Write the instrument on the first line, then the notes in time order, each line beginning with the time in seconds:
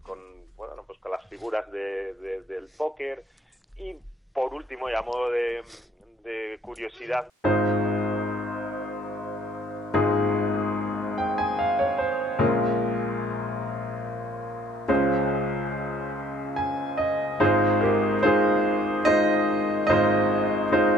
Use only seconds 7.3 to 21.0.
upright piano
7.44 G#1 G#2 G#3 D#4 F4 C5
9.94 G#1 G#2 G#3 D#4 F4 G#4
11.18 G5
11.38 G#5
11.59 F5
11.79 C#5
11.98 C5
12.39 A#1 A#2 G#3 C#4 F4 A#4
14.88 C#2 C#3 G#3 C#4 F4 C5
16.56 G#5
16.98 D#5
17.40 G#1 G#2 G#3 D#4 F4 G#4 C5
17.81 G4 A#4
18.23 G#3 D#4 F4 G#4 C5
19.05 G#3 D#4 F4 C5 D#5
19.87 G#1 G#2 G#3 D#4 F4 C5 D#5
19.93 C5
20.72 G#3 D#4 F4 C5